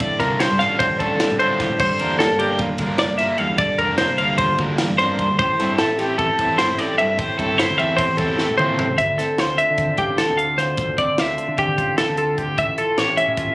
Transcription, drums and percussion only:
0.00 kick loud
0.00 ride loud
0.20 kick medium
0.20 snare soft
0.20 ride medium
0.40 snare loud
0.40 ride loud
0.60 snare soft
0.60 ride medium
0.80 kick loud
0.80 ride medium
1.00 kick medium
1.00 ride medium
1.20 snare loud
1.20 ride loud
1.40 ride medium
1.60 kick medium
1.60 snare soft
1.60 ride medium
1.79 kick loud
1.79 crash loud
1.99 ride medium
2.20 snare loud
2.20 ride loud
2.39 ride medium
2.59 kick loud
2.59 ride medium
2.78 kick medium
2.78 ride medium
2.98 snare loud
2.98 ride loud
3.19 snare soft
3.19 ride medium
3.38 ride medium
3.58 kick loud
3.58 ride medium
3.79 kick medium
3.79 ride medium
3.98 snare loud
3.98 ride medium
4.18 ride medium
4.38 kick loud
4.38 ride loud
4.58 kick medium
4.58 ride medium
4.78 snare loud
4.78 ride loud
4.99 snare soft
4.99 ride medium
5.19 kick medium
5.19 ride medium
5.39 kick loud
5.39 ride medium
5.60 snare soft
5.60 ride medium
5.78 snare loud
5.78 ride medium
5.99 snare soft
5.99 ride medium
6.19 kick loud
6.19 ride medium
6.39 kick medium
6.39 ride medium
6.59 snare loud
6.59 ride loud
6.79 snare soft
6.79 ride medium
6.99 ride medium
7.19 kick loud
7.19 ride medium
7.39 kick medium
7.39 ride medium
7.59 snare loud
7.59 ride loud
7.79 ride medium
7.98 kick loud
7.98 ride loud
8.18 kick medium
8.18 ride medium
8.38 snare medium
8.59 mid tom medium
8.79 floor tom loud
8.98 kick medium
8.98 closed hi-hat medium
9.19 snare soft
9.19 closed hi-hat medium
9.38 snare loud
9.38 closed hi-hat medium
9.58 closed hi-hat medium
9.78 kick loud
9.78 closed hi-hat medium
9.98 kick medium
9.98 closed hi-hat medium
10.18 snare loud
10.18 closed hi-hat medium
10.39 closed hi-hat medium
10.59 snare soft
10.59 closed hi-hat medium
10.77 kick loud
10.77 closed hi-hat medium
10.98 kick medium
10.98 closed hi-hat medium
11.18 snare loud
11.18 closed hi-hat medium
11.38 closed hi-hat medium
11.58 kick medium
11.58 closed hi-hat medium
11.78 kick medium
11.78 closed hi-hat medium
11.98 snare loud
11.98 closed hi-hat medium
12.17 closed hi-hat medium
12.38 kick medium
12.38 closed hi-hat soft
12.58 kick medium
12.58 closed hi-hat medium
12.78 closed hi-hat medium
12.98 snare loud
12.98 closed hi-hat medium
13.18 closed hi-hat medium
13.37 kick medium
13.37 closed hi-hat medium

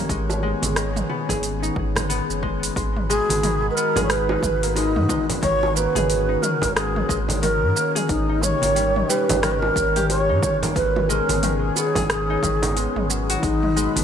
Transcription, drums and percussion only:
0.09 kick loud
0.09 open hi-hat soft
0.09 shaker soft
0.30 high bongo medium
0.30 high conga soft
0.30 shaker soft
0.62 open hi-hat medium
0.62 high conga medium
0.62 shaker medium
0.76 cross-stick medium
0.76 open hi-hat soft
0.76 shaker medium
0.96 mid tom medium
0.96 shaker soft
1.10 high bongo soft
1.29 kick medium
1.29 open hi-hat medium
1.29 low conga medium
1.29 shaker medium
1.43 open hi-hat soft
1.43 shaker medium
1.63 shaker soft
1.76 kick loud
1.96 cross-stick medium
1.96 mid tom medium
1.96 open hi-hat medium
1.96 high conga medium
1.96 low conga medium
1.96 shaker medium
2.10 open hi-hat soft
2.10 shaker medium
2.30 shaker soft
2.43 kick medium
2.63 open hi-hat soft
2.63 shaker medium
2.76 kick loud
2.76 open hi-hat soft
2.76 shaker soft
2.96 mid tom medium
2.96 high conga soft
3.10 shaker medium
3.30 open hi-hat medium
3.30 high conga medium
3.30 shaker soft
3.43 mid tom medium
3.43 open hi-hat soft
3.43 shaker soft
3.77 shaker medium
3.96 mid tom medium
3.96 open hi-hat medium
3.96 low conga medium
3.96 shaker soft
4.10 cross-stick medium
4.10 open hi-hat soft
4.10 shaker soft
4.29 high bongo medium
4.43 kick loud
4.43 mid tom medium
4.43 shaker medium
4.63 open hi-hat medium
4.63 shaker soft
4.76 open hi-hat soft
4.76 high bongo medium
4.76 shaker soft
4.96 mid tom medium
5.09 kick loud
5.09 high bongo soft
5.09 high conga medium
5.09 shaker medium
5.29 open hi-hat medium
5.29 low conga medium
5.29 shaker soft
5.43 kick loud
5.43 mid tom medium
5.43 open hi-hat soft
5.43 shaker soft
5.62 high bongo medium
5.62 high conga soft
5.77 shaker medium
5.95 mid tom medium
5.95 open hi-hat medium
5.95 high conga medium
5.95 shaker soft
6.10 open hi-hat soft
6.10 shaker soft
6.42 mid tom medium
6.42 high bongo soft
6.42 shaker medium
6.62 kick medium
6.62 open hi-hat medium
6.62 low conga medium
6.62 shaker soft
6.77 cross-stick medium
6.77 open hi-hat soft
6.77 shaker soft
6.96 mid tom medium
7.09 kick loud
7.09 shaker medium
7.29 open hi-hat medium
7.29 high conga medium
7.29 low conga medium
7.29 shaker soft
7.43 mid tom medium
7.43 open hi-hat soft
7.43 shaker soft
7.77 shaker medium
7.96 mid tom medium
7.96 open hi-hat medium
7.96 shaker soft
8.09 kick loud
8.09 open hi-hat soft
8.09 shaker soft
8.29 high conga soft
8.43 mid tom medium
8.43 shaker medium
8.62 open hi-hat medium
8.62 high conga medium
8.62 shaker soft
8.76 open hi-hat soft
8.76 shaker soft
8.96 mid tom medium
9.10 shaker medium
9.29 open hi-hat medium
9.29 low conga loud
9.29 shaker soft
9.43 cross-stick medium
9.43 mid tom medium
9.43 open hi-hat soft
9.43 shaker soft
9.62 high bongo medium
9.76 kick loud
9.76 shaker medium
9.96 mid tom medium
9.96 open hi-hat medium
9.96 shaker soft
10.10 open hi-hat soft
10.10 high bongo soft
10.10 shaker soft
10.42 kick loud
10.42 mid tom medium
10.42 high bongo soft
10.42 high conga medium
10.42 shaker medium
10.63 open hi-hat soft
10.63 low conga medium
10.63 shaker soft
10.76 kick loud
10.76 open hi-hat soft
10.76 shaker soft
10.96 mid tom medium
10.96 high bongo medium
10.96 high conga soft
11.10 shaker medium
11.29 open hi-hat medium
11.29 high conga medium
11.29 shaker soft
11.43 mid tom medium
11.43 open hi-hat soft
11.43 shaker soft
11.76 high bongo soft
11.76 shaker medium
11.95 kick medium
11.95 mid tom medium
11.95 open hi-hat medium
11.95 low conga loud
11.95 shaker soft
12.10 cross-stick medium
12.10 open hi-hat soft
12.10 shaker soft
12.43 kick loud
12.43 mid tom medium
12.43 shaker medium
12.63 open hi-hat medium
12.63 high conga medium
12.63 low conga loud
12.63 shaker soft
12.77 open hi-hat soft
12.77 shaker soft
12.96 mid tom medium
13.10 shaker medium
13.30 open hi-hat medium
13.30 shaker soft
13.43 kick loud
13.43 open hi-hat soft
13.43 shaker soft
13.62 mid tom medium
13.62 high conga soft
13.77 shaker medium
13.96 open hi-hat medium
13.96 high conga medium
13.96 shaker soft

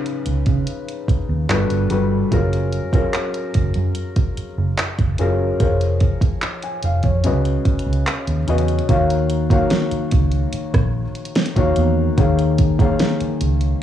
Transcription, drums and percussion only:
0.06 closed hi-hat soft
0.26 closed hi-hat medium
0.46 kick medium
0.46 closed hi-hat soft
0.67 closed hi-hat medium
0.88 closed hi-hat soft
1.08 kick medium
1.08 closed hi-hat medium
1.50 clap loud
1.50 closed hi-hat medium
1.70 closed hi-hat soft
1.90 closed hi-hat medium
2.32 kick loud
2.32 closed hi-hat medium
2.53 closed hi-hat medium
2.73 closed hi-hat soft
2.93 kick loud
2.93 closed hi-hat medium
3.13 clap loud
3.13 closed hi-hat medium
3.34 closed hi-hat soft
3.54 kick medium
3.54 closed hi-hat medium
3.74 closed hi-hat soft
3.95 closed hi-hat medium
4.16 kick medium
4.16 closed hi-hat soft
4.37 closed hi-hat medium
4.78 clap loud
4.78 closed hi-hat medium
4.99 kick medium
4.99 closed hi-hat soft
5.18 closed hi-hat medium
5.60 kick loud
5.60 closed hi-hat medium
5.81 closed hi-hat soft
6.01 kick medium
6.01 closed hi-hat soft
6.21 kick loud
6.21 closed hi-hat medium
6.42 clap loud
6.42 closed hi-hat medium
6.63 closed hi-hat soft
6.83 closed hi-hat medium
7.03 kick medium
7.03 closed hi-hat soft
7.24 closed hi-hat medium
7.45 closed hi-hat soft
7.65 kick medium
7.65 closed hi-hat medium
7.79 closed hi-hat soft
7.93 closed hi-hat soft
8.07 clap loud
8.07 closed hi-hat medium
8.27 closed hi-hat soft
8.48 closed hi-hat medium
8.58 closed hi-hat medium
8.68 closed hi-hat soft
8.79 closed hi-hat soft
8.89 kick loud
8.89 closed hi-hat medium
9.10 closed hi-hat medium
9.30 closed hi-hat medium
9.50 kick loud
9.50 closed hi-hat medium
9.70 snare loud
9.70 closed hi-hat medium
9.92 closed hi-hat medium
10.12 kick medium
10.12 closed hi-hat medium
10.32 closed hi-hat soft
10.53 closed hi-hat medium
10.74 kick loud
10.74 cross-stick loud
10.74 closed hi-hat medium
11.15 closed hi-hat soft
11.25 closed hi-hat soft
11.35 snare loud
11.35 closed hi-hat medium
11.46 closed hi-hat medium
11.56 kick medium
11.56 closed hi-hat medium
11.76 closed hi-hat medium
12.18 kick loud
12.18 closed hi-hat medium
12.39 closed hi-hat medium
12.58 kick medium
12.58 closed hi-hat medium
12.79 kick loud
12.79 closed hi-hat medium
12.99 snare loud
12.99 closed hi-hat medium
13.20 closed hi-hat soft
13.41 closed hi-hat medium
13.61 closed hi-hat soft

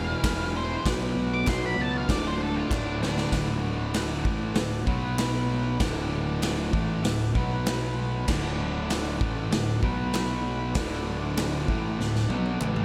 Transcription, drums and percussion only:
0.24 kick loud
0.24 snare loud
0.24 clap loud
0.24 open hi-hat medium
0.85 kick loud
0.85 snare loud
0.85 open hi-hat medium
1.47 kick loud
1.47 snare loud
1.47 clap loud
1.47 open hi-hat medium
2.09 kick loud
2.09 snare loud
2.09 open hi-hat medium
2.71 kick loud
2.71 snare medium
2.71 clap loud
3.03 snare loud
3.18 snare loud
3.32 kick loud
3.32 snare loud
3.32 open hi-hat medium
3.94 snare loud
3.94 clap medium
3.94 open hi-hat medium
4.25 kick loud
4.55 snare loud
4.55 open hi-hat medium
4.87 kick loud
5.18 snare loud
5.18 clap loud
5.18 open hi-hat medium
5.80 kick loud
5.80 snare loud
5.80 open hi-hat medium
6.42 snare loud
6.42 clap loud
6.42 open hi-hat medium
6.73 kick loud
7.04 snare loud
7.04 open hi-hat medium
7.35 kick loud
7.66 snare loud
7.66 clap loud
7.66 open hi-hat medium
8.28 kick loud
8.28 snare loud
8.28 crash loud
8.90 snare loud
8.90 clap loud
8.90 open hi-hat medium
9.21 kick loud
9.52 snare loud
9.52 open hi-hat medium
9.83 kick loud
10.13 snare loud
10.13 clap loud
10.13 open hi-hat medium
10.75 kick loud
10.75 snare loud
10.75 open hi-hat medium
11.37 snare loud
11.37 clap loud
11.37 open hi-hat medium
11.68 kick loud
12.01 snare medium
12.16 snare medium
12.30 high tom medium
12.46 high tom medium
12.61 clap loud
12.61 mid tom loud
12.76 mid tom medium

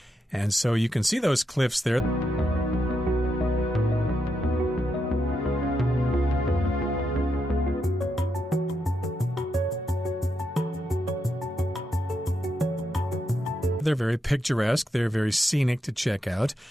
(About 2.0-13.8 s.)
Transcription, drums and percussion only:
7.84 shaker medium
8.01 shaker soft
8.18 percussion blips soft
8.18 shaker medium
8.35 shaker medium
8.52 shaker medium
8.69 shaker soft
8.86 shaker medium
9.03 shaker medium
9.20 shaker medium
9.37 percussion blips soft
9.37 shaker soft
9.54 shaker medium
9.71 shaker medium
9.88 shaker medium
10.05 shaker soft
10.22 shaker medium
10.39 shaker medium
10.56 percussion blips soft
10.56 shaker medium
10.73 shaker soft
10.90 shaker medium
11.08 shaker medium
11.25 shaker medium
11.42 shaker soft
11.58 shaker medium
11.76 percussion blips soft
11.76 shaker medium
11.92 shaker medium
12.09 shaker soft
12.26 shaker medium
12.43 shaker medium
12.60 shaker medium
12.78 shaker soft
12.95 percussion blips soft
12.95 shaker medium
13.12 shaker medium
13.29 shaker medium
13.46 shaker soft
13.63 shaker medium

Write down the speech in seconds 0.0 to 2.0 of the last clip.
And so you can see those cliffs there.